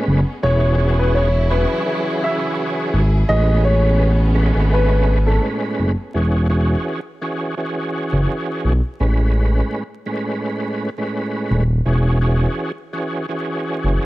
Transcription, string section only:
0, 0, Header, 1, 2, 480
1, 0, Start_track
1, 0, Key_signature, 4, "major"
1, 0, Tempo, 714286
1, 290, Time_signature, 4, 2, 24, 8
1, 9442, End_track
2, 0, Start_track
2, 0, Title_t, "String section"
2, 0, Program_c, 0, 48
2, 0, Note_on_c, 0, 47, 85
2, 0, Note_on_c, 0, 59, 74
2, 0, Note_on_c, 0, 61, 84
2, 0, Note_on_c, 0, 68, 69
2, 261, Note_off_c, 0, 68, 0
2, 265, Note_off_c, 0, 47, 0
2, 265, Note_off_c, 0, 59, 0
2, 265, Note_off_c, 0, 61, 0
2, 299, Note_on_c, 0, 49, 85
2, 299, Note_on_c, 0, 54, 79
2, 299, Note_on_c, 0, 64, 92
2, 299, Note_on_c, 0, 68, 78
2, 2195, Note_off_c, 0, 49, 0
2, 2195, Note_off_c, 0, 54, 0
2, 2195, Note_off_c, 0, 64, 0
2, 2209, Note_on_c, 0, 47, 82
2, 2209, Note_on_c, 0, 61, 87
2, 2210, Note_on_c, 0, 59, 85
2, 4107, Note_off_c, 0, 68, 0
2, 4110, Note_off_c, 0, 47, 0
2, 4110, Note_off_c, 0, 61, 0
2, 4111, Note_off_c, 0, 59, 0
2, 9442, End_track
0, 0, End_of_file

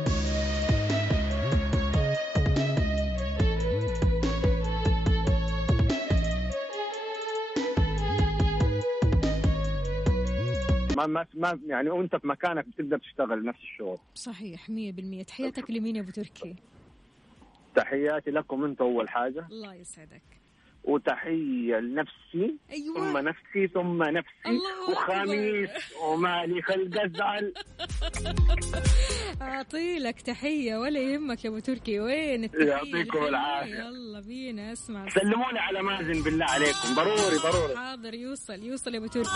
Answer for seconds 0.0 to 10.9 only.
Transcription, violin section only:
0, 0, Header, 1, 2, 480
1, 0, Start_track
1, 0, Key_signature, 4, "minor"
1, 0, Tempo, 416667
1, 73, Time_signature, 4, 2, 24, 8
1, 12610, End_track
2, 0, Start_track
2, 0, Title_t, "Violin section"
2, 0, Program_c, 0, 48
2, 68, Note_on_c, 0, 73, 80
2, 259, Note_off_c, 0, 73, 0
2, 309, Note_on_c, 0, 75, 85
2, 987, Note_off_c, 0, 75, 0
2, 1031, Note_on_c, 0, 76, 95
2, 1221, Note_off_c, 0, 76, 0
2, 1277, Note_on_c, 0, 75, 79
2, 1464, Note_off_c, 0, 75, 0
2, 1511, Note_on_c, 0, 73, 87
2, 1963, Note_off_c, 0, 73, 0
2, 1998, Note_on_c, 0, 73, 94
2, 2185, Note_off_c, 0, 73, 0
2, 2232, Note_on_c, 0, 75, 90
2, 2909, Note_off_c, 0, 75, 0
2, 2959, Note_on_c, 0, 76, 83
2, 3146, Note_off_c, 0, 76, 0
2, 3193, Note_on_c, 0, 75, 75
2, 3644, Note_off_c, 0, 75, 0
2, 3668, Note_on_c, 0, 73, 82
2, 3859, Note_off_c, 0, 73, 0
2, 3911, Note_on_c, 0, 69, 97
2, 4101, Note_off_c, 0, 69, 0
2, 4151, Note_on_c, 0, 71, 85
2, 4829, Note_off_c, 0, 71, 0
2, 4874, Note_on_c, 0, 73, 95
2, 5063, Note_off_c, 0, 73, 0
2, 5113, Note_on_c, 0, 71, 79
2, 5302, Note_off_c, 0, 71, 0
2, 5354, Note_on_c, 0, 69, 94
2, 5804, Note_off_c, 0, 69, 0
2, 5842, Note_on_c, 0, 69, 94
2, 6027, Note_off_c, 0, 69, 0
2, 6070, Note_on_c, 0, 73, 82
2, 6748, Note_off_c, 0, 73, 0
2, 6798, Note_on_c, 0, 76, 85
2, 6985, Note_off_c, 0, 76, 0
2, 7029, Note_on_c, 0, 75, 74
2, 7482, Note_off_c, 0, 75, 0
2, 7514, Note_on_c, 0, 73, 79
2, 7702, Note_off_c, 0, 73, 0
2, 7750, Note_on_c, 0, 68, 95
2, 7940, Note_off_c, 0, 68, 0
2, 7994, Note_on_c, 0, 69, 88
2, 8670, Note_off_c, 0, 69, 0
2, 8712, Note_on_c, 0, 71, 85
2, 8901, Note_off_c, 0, 71, 0
2, 8950, Note_on_c, 0, 69, 78
2, 9140, Note_off_c, 0, 69, 0
2, 9197, Note_on_c, 0, 68, 95
2, 9646, Note_off_c, 0, 68, 0
2, 9672, Note_on_c, 0, 68, 96
2, 9862, Note_off_c, 0, 68, 0
2, 9911, Note_on_c, 0, 71, 84
2, 10588, Note_off_c, 0, 71, 0
2, 10633, Note_on_c, 0, 75, 89
2, 10822, Note_off_c, 0, 75, 0
2, 10879, Note_on_c, 0, 73, 71
2, 11327, Note_off_c, 0, 73, 0
2, 11346, Note_on_c, 0, 71, 85
2, 11538, Note_off_c, 0, 71, 0
2, 11596, Note_on_c, 0, 71, 84
2, 11784, Note_off_c, 0, 71, 0
2, 11834, Note_on_c, 0, 73, 80
2, 12510, Note_off_c, 0, 73, 0
2, 12558, Note_on_c, 0, 75, 91
2, 12610, Note_off_c, 0, 75, 0
2, 12610, End_track
0, 0, End_of_file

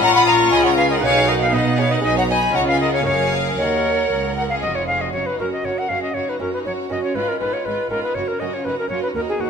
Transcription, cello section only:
0, 0, Header, 1, 2, 480
1, 0, Start_track
1, 0, Key_signature, 6, "major"
1, 0, Tempo, 503356
1, 982, Time_signature, 4, 2, 24, 8
1, 2426, Tempo, 519031
1, 4826, Tempo, 500835
1, 9001, End_track
2, 0, Start_track
2, 0, Title_t, "Cello section"
2, 0, Program_c, 0, 48
2, 18, Note_on_c, 0, 46, 94
2, 495, Note_on_c, 0, 49, 90
2, 498, Note_off_c, 0, 46, 0
2, 969, Note_off_c, 0, 49, 0
2, 972, Note_on_c, 0, 47, 88
2, 1456, Note_off_c, 0, 47, 0
2, 1458, Note_on_c, 0, 59, 85
2, 1939, Note_on_c, 0, 47, 80
2, 1940, Note_off_c, 0, 59, 0
2, 2415, Note_off_c, 0, 47, 0
2, 2424, Note_on_c, 0, 49, 77
2, 2895, Note_off_c, 0, 49, 0
2, 2902, Note_on_c, 0, 42, 77
2, 3384, Note_on_c, 0, 39, 73
2, 3387, Note_off_c, 0, 42, 0
2, 3859, Note_off_c, 0, 39, 0
2, 3865, Note_on_c, 0, 37, 77
2, 4337, Note_off_c, 0, 37, 0
2, 4348, Note_on_c, 0, 41, 72
2, 4822, Note_on_c, 0, 42, 47
2, 4826, Note_off_c, 0, 41, 0
2, 4899, Note_off_c, 0, 42, 0
2, 5068, Note_on_c, 0, 42, 40
2, 5144, Note_off_c, 0, 42, 0
2, 5304, Note_on_c, 0, 42, 46
2, 5381, Note_off_c, 0, 42, 0
2, 5549, Note_on_c, 0, 42, 49
2, 5625, Note_off_c, 0, 42, 0
2, 5784, Note_on_c, 0, 42, 44
2, 5860, Note_off_c, 0, 42, 0
2, 6034, Note_on_c, 0, 42, 41
2, 6111, Note_off_c, 0, 42, 0
2, 6276, Note_on_c, 0, 42, 44
2, 6352, Note_off_c, 0, 42, 0
2, 6510, Note_on_c, 0, 42, 43
2, 6587, Note_off_c, 0, 42, 0
2, 6753, Note_on_c, 0, 44, 48
2, 6830, Note_off_c, 0, 44, 0
2, 6996, Note_on_c, 0, 44, 43
2, 7073, Note_off_c, 0, 44, 0
2, 7240, Note_on_c, 0, 44, 45
2, 7316, Note_off_c, 0, 44, 0
2, 7476, Note_on_c, 0, 44, 49
2, 7553, Note_off_c, 0, 44, 0
2, 7720, Note_on_c, 0, 42, 47
2, 7797, Note_off_c, 0, 42, 0
2, 7952, Note_on_c, 0, 42, 46
2, 8029, Note_off_c, 0, 42, 0
2, 8190, Note_on_c, 0, 42, 43
2, 8267, Note_off_c, 0, 42, 0
2, 8429, Note_on_c, 0, 42, 48
2, 8506, Note_off_c, 0, 42, 0
2, 8665, Note_on_c, 0, 39, 48
2, 8741, Note_off_c, 0, 39, 0
2, 8902, Note_on_c, 0, 39, 41
2, 8979, Note_off_c, 0, 39, 0
2, 9001, End_track
0, 0, End_of_file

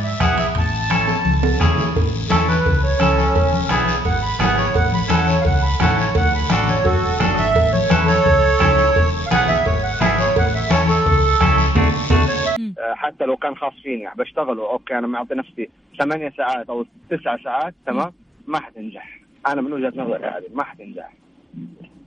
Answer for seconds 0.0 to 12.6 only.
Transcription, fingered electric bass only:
0, 0, Header, 1, 2, 480
1, 0, Start_track
1, 0, Key_signature, 3, "major"
1, 0, Tempo, 349854
1, 763, Time_signature, 4, 2, 24, 8
1, 17238, End_track
2, 0, Start_track
2, 0, Title_t, "Fingered electric bass"
2, 0, Program_c, 0, 33
2, 0, Note_on_c, 0, 44, 90
2, 189, Note_off_c, 0, 44, 0
2, 280, Note_on_c, 0, 35, 84
2, 666, Note_off_c, 0, 35, 0
2, 761, Note_on_c, 0, 33, 100
2, 1531, Note_off_c, 0, 33, 0
2, 1718, Note_on_c, 0, 37, 88
2, 2105, Note_off_c, 0, 37, 0
2, 2201, Note_on_c, 0, 40, 80
2, 2587, Note_off_c, 0, 40, 0
2, 2689, Note_on_c, 0, 33, 98
2, 3072, Note_off_c, 0, 33, 0
2, 3172, Note_on_c, 0, 40, 94
2, 3553, Note_off_c, 0, 40, 0
2, 3647, Note_on_c, 0, 37, 89
2, 4030, Note_off_c, 0, 37, 0
2, 4115, Note_on_c, 0, 37, 83
2, 4503, Note_off_c, 0, 37, 0
2, 4598, Note_on_c, 0, 28, 99
2, 4985, Note_off_c, 0, 28, 0
2, 5072, Note_on_c, 0, 35, 101
2, 5461, Note_off_c, 0, 35, 0
2, 5557, Note_on_c, 0, 32, 97
2, 5944, Note_off_c, 0, 32, 0
2, 6023, Note_on_c, 0, 32, 88
2, 6416, Note_off_c, 0, 32, 0
2, 6516, Note_on_c, 0, 33, 105
2, 6904, Note_off_c, 0, 33, 0
2, 6990, Note_on_c, 0, 40, 102
2, 7381, Note_off_c, 0, 40, 0
2, 7475, Note_on_c, 0, 37, 94
2, 7863, Note_off_c, 0, 37, 0
2, 7952, Note_on_c, 0, 33, 85
2, 8342, Note_off_c, 0, 33, 0
2, 8440, Note_on_c, 0, 38, 100
2, 8827, Note_off_c, 0, 38, 0
2, 8931, Note_on_c, 0, 33, 96
2, 9313, Note_off_c, 0, 33, 0
2, 9399, Note_on_c, 0, 42, 91
2, 9594, Note_off_c, 0, 42, 0
2, 9646, Note_on_c, 0, 28, 80
2, 9862, Note_off_c, 0, 28, 0
2, 9896, Note_on_c, 0, 30, 76
2, 10108, Note_off_c, 0, 30, 0
2, 10128, Note_on_c, 0, 32, 89
2, 10343, Note_off_c, 0, 32, 0
2, 10360, Note_on_c, 0, 33, 97
2, 10747, Note_off_c, 0, 33, 0
2, 10843, Note_on_c, 0, 40, 93
2, 11229, Note_off_c, 0, 40, 0
2, 11328, Note_on_c, 0, 37, 91
2, 11711, Note_off_c, 0, 37, 0
2, 11808, Note_on_c, 0, 37, 86
2, 12191, Note_off_c, 0, 37, 0
2, 12290, Note_on_c, 0, 28, 104
2, 12673, Note_off_c, 0, 28, 0
2, 12769, Note_on_c, 0, 35, 102
2, 13152, Note_off_c, 0, 35, 0
2, 13256, Note_on_c, 0, 32, 91
2, 13636, Note_off_c, 0, 32, 0
2, 13739, Note_on_c, 0, 32, 88
2, 14117, Note_off_c, 0, 32, 0
2, 14221, Note_on_c, 0, 33, 107
2, 14598, Note_off_c, 0, 33, 0
2, 14686, Note_on_c, 0, 40, 102
2, 15069, Note_off_c, 0, 40, 0
2, 15172, Note_on_c, 0, 37, 97
2, 15553, Note_off_c, 0, 37, 0
2, 15645, Note_on_c, 0, 37, 93
2, 16029, Note_off_c, 0, 37, 0
2, 16122, Note_on_c, 0, 38, 93
2, 16301, Note_off_c, 0, 38, 0
2, 16596, Note_on_c, 0, 38, 96
2, 16778, Note_off_c, 0, 38, 0
2, 17238, End_track
0, 0, End_of_file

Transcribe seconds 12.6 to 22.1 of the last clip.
آه حتى لو كان خاص فيني بشتغله أوكي أنا معطي نفسي ثمانية ساعات أو تسع ساعات تمام ما حتنجح أنا من وجهة نظري هذه ما حتنجح